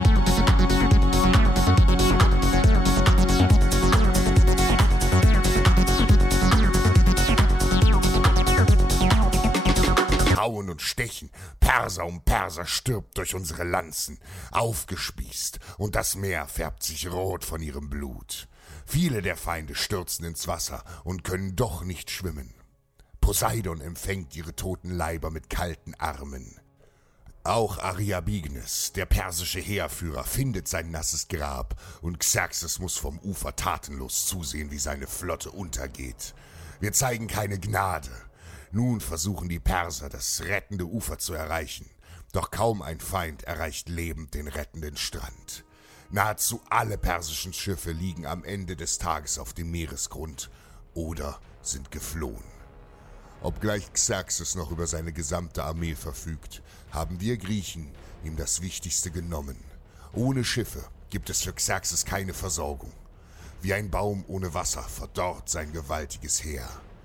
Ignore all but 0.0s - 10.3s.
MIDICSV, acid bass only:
0, 0, Header, 1, 2, 480
1, 0, Start_track
1, 0, Tempo, 431655
1, 53, Time_signature, 4, 2, 24, 8
1, 11509, End_track
2, 0, Start_track
2, 0, Title_t, "Acid bass"
2, 0, Program_c, 0, 38
2, 53, Note_on_c, 0, 57, 103
2, 173, Note_on_c, 0, 54, 79
2, 190, Note_off_c, 0, 57, 0
2, 240, Note_off_c, 0, 54, 0
2, 293, Note_on_c, 0, 54, 81
2, 333, Note_off_c, 0, 54, 0
2, 413, Note_on_c, 0, 57, 77
2, 453, Note_off_c, 0, 57, 0
2, 533, Note_on_c, 0, 54, 87
2, 600, Note_off_c, 0, 54, 0
2, 653, Note_on_c, 0, 54, 103
2, 720, Note_off_c, 0, 54, 0
2, 773, Note_on_c, 0, 66, 81
2, 893, Note_on_c, 0, 56, 77
2, 910, Note_off_c, 0, 66, 0
2, 960, Note_off_c, 0, 56, 0
2, 1013, Note_on_c, 0, 56, 106
2, 1080, Note_off_c, 0, 56, 0
2, 1373, Note_on_c, 0, 54, 76
2, 1473, Note_off_c, 0, 54, 0
2, 1493, Note_on_c, 0, 57, 100
2, 1614, Note_on_c, 0, 54, 76
2, 1630, Note_off_c, 0, 57, 0
2, 1680, Note_off_c, 0, 54, 0
2, 1733, Note_on_c, 0, 54, 79
2, 1773, Note_off_c, 0, 54, 0
2, 1853, Note_on_c, 0, 57, 77
2, 1893, Note_off_c, 0, 57, 0
2, 1973, Note_on_c, 0, 54, 86
2, 2040, Note_off_c, 0, 54, 0
2, 2093, Note_on_c, 0, 54, 102
2, 2160, Note_off_c, 0, 54, 0
2, 2213, Note_on_c, 0, 66, 81
2, 2333, Note_on_c, 0, 56, 83
2, 2350, Note_off_c, 0, 66, 0
2, 2400, Note_off_c, 0, 56, 0
2, 2453, Note_on_c, 0, 56, 110
2, 2520, Note_off_c, 0, 56, 0
2, 2813, Note_on_c, 0, 54, 80
2, 2913, Note_off_c, 0, 54, 0
2, 2933, Note_on_c, 0, 57, 107
2, 3053, Note_on_c, 0, 54, 77
2, 3070, Note_off_c, 0, 57, 0
2, 3120, Note_off_c, 0, 54, 0
2, 3174, Note_on_c, 0, 54, 75
2, 3213, Note_off_c, 0, 54, 0
2, 3293, Note_on_c, 0, 57, 76
2, 3333, Note_off_c, 0, 57, 0
2, 3413, Note_on_c, 0, 54, 83
2, 3480, Note_off_c, 0, 54, 0
2, 3533, Note_on_c, 0, 54, 99
2, 3600, Note_off_c, 0, 54, 0
2, 3653, Note_on_c, 0, 66, 78
2, 3773, Note_on_c, 0, 56, 81
2, 3790, Note_off_c, 0, 66, 0
2, 3840, Note_off_c, 0, 56, 0
2, 3893, Note_on_c, 0, 56, 101
2, 3960, Note_off_c, 0, 56, 0
2, 4253, Note_on_c, 0, 54, 79
2, 4353, Note_off_c, 0, 54, 0
2, 4373, Note_on_c, 0, 57, 108
2, 4493, Note_on_c, 0, 54, 77
2, 4510, Note_off_c, 0, 57, 0
2, 4560, Note_off_c, 0, 54, 0
2, 4613, Note_on_c, 0, 54, 78
2, 4653, Note_off_c, 0, 54, 0
2, 4733, Note_on_c, 0, 57, 78
2, 4773, Note_off_c, 0, 57, 0
2, 4853, Note_on_c, 0, 54, 85
2, 4920, Note_off_c, 0, 54, 0
2, 4973, Note_on_c, 0, 54, 100
2, 5040, Note_off_c, 0, 54, 0
2, 5093, Note_on_c, 0, 66, 78
2, 5213, Note_on_c, 0, 56, 76
2, 5229, Note_off_c, 0, 66, 0
2, 5280, Note_off_c, 0, 56, 0
2, 5333, Note_on_c, 0, 56, 96
2, 5400, Note_off_c, 0, 56, 0
2, 5693, Note_on_c, 0, 54, 81
2, 5793, Note_off_c, 0, 54, 0
2, 5813, Note_on_c, 0, 57, 103
2, 5933, Note_on_c, 0, 54, 81
2, 5950, Note_off_c, 0, 57, 0
2, 6000, Note_off_c, 0, 54, 0
2, 6053, Note_on_c, 0, 54, 79
2, 6093, Note_off_c, 0, 54, 0
2, 6173, Note_on_c, 0, 57, 82
2, 6213, Note_off_c, 0, 57, 0
2, 6293, Note_on_c, 0, 54, 89
2, 6360, Note_off_c, 0, 54, 0
2, 6413, Note_on_c, 0, 54, 100
2, 6480, Note_off_c, 0, 54, 0
2, 6533, Note_on_c, 0, 66, 81
2, 6653, Note_on_c, 0, 56, 78
2, 6670, Note_off_c, 0, 66, 0
2, 6720, Note_off_c, 0, 56, 0
2, 6773, Note_on_c, 0, 56, 100
2, 6840, Note_off_c, 0, 56, 0
2, 7133, Note_on_c, 0, 54, 74
2, 7233, Note_off_c, 0, 54, 0
2, 7253, Note_on_c, 0, 57, 103
2, 7373, Note_on_c, 0, 54, 77
2, 7390, Note_off_c, 0, 57, 0
2, 7440, Note_off_c, 0, 54, 0
2, 7493, Note_on_c, 0, 54, 75
2, 7533, Note_off_c, 0, 54, 0
2, 7613, Note_on_c, 0, 57, 82
2, 7653, Note_off_c, 0, 57, 0
2, 7734, Note_on_c, 0, 54, 85
2, 7800, Note_off_c, 0, 54, 0
2, 7853, Note_on_c, 0, 54, 103
2, 7920, Note_off_c, 0, 54, 0
2, 7974, Note_on_c, 0, 66, 78
2, 8094, Note_on_c, 0, 56, 81
2, 8110, Note_off_c, 0, 66, 0
2, 8160, Note_off_c, 0, 56, 0
2, 8214, Note_on_c, 0, 56, 109
2, 8280, Note_off_c, 0, 56, 0
2, 8574, Note_on_c, 0, 54, 76
2, 8673, Note_off_c, 0, 54, 0
2, 8694, Note_on_c, 0, 57, 104
2, 8814, Note_on_c, 0, 54, 80
2, 8831, Note_off_c, 0, 57, 0
2, 8880, Note_off_c, 0, 54, 0
2, 8934, Note_on_c, 0, 54, 74
2, 8973, Note_off_c, 0, 54, 0
2, 9054, Note_on_c, 0, 57, 73
2, 9093, Note_off_c, 0, 57, 0
2, 9174, Note_on_c, 0, 54, 80
2, 9240, Note_off_c, 0, 54, 0
2, 9294, Note_on_c, 0, 54, 100
2, 9360, Note_off_c, 0, 54, 0
2, 9414, Note_on_c, 0, 66, 78
2, 9533, Note_on_c, 0, 56, 78
2, 9550, Note_off_c, 0, 66, 0
2, 9600, Note_off_c, 0, 56, 0
2, 9653, Note_on_c, 0, 56, 101
2, 9720, Note_off_c, 0, 56, 0
2, 10013, Note_on_c, 0, 54, 82
2, 10113, Note_off_c, 0, 54, 0
2, 10133, Note_on_c, 0, 57, 108
2, 10253, Note_on_c, 0, 54, 73
2, 10270, Note_off_c, 0, 57, 0
2, 10320, Note_off_c, 0, 54, 0
2, 10373, Note_on_c, 0, 54, 78
2, 10413, Note_off_c, 0, 54, 0
2, 10493, Note_on_c, 0, 57, 80
2, 10533, Note_off_c, 0, 57, 0
2, 10613, Note_on_c, 0, 54, 85
2, 10680, Note_off_c, 0, 54, 0
2, 10733, Note_on_c, 0, 54, 101
2, 10800, Note_off_c, 0, 54, 0
2, 10853, Note_on_c, 0, 54, 81
2, 10920, Note_off_c, 0, 54, 0
2, 10973, Note_on_c, 0, 54, 74
2, 11040, Note_off_c, 0, 54, 0
2, 11093, Note_on_c, 0, 66, 97
2, 11160, Note_off_c, 0, 66, 0
2, 11333, Note_on_c, 0, 54, 82
2, 11373, Note_off_c, 0, 54, 0
2, 11453, Note_on_c, 0, 54, 109
2, 11509, Note_off_c, 0, 54, 0
2, 11509, End_track
0, 0, End_of_file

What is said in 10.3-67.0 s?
hauen und stechen, Perser um Perser stirbt durch unsere Lanzen, aufgespießt, und das Meer färbt sich rot von ihrem Blut. Viele der Feinde stürzen ins Wasser und können doch nicht schwimmen. Poseidon empfängt ihre toten Leiber mit kalten Armen. Auch Ariabignes, der persische Heerführer, findet sein nasses Grab und Xerxes muss vom Ufer tatenlos zusehen, wie seine Flotte untergeht. Wir zeigen keine Gnade. Nun versuchen die Perser, das rettende Ufer zu erreichen. Doch kaum ein Feind erreicht lebend den rettenden Strand. Nahezu alle persischen Schiffe liegen am Ende des Tages auf dem Meeresgrund oder sind geflohen. Obgleich Xerxes noch über seine gesamte Armee verfügt, haben wir Griechen ihm das Wichtigste genommen. Ohne Schiffe gibt es für Xerxes keine Versorgung. Wie ein Baum ohne Wasser verdorrt sein gewaltiges Heer.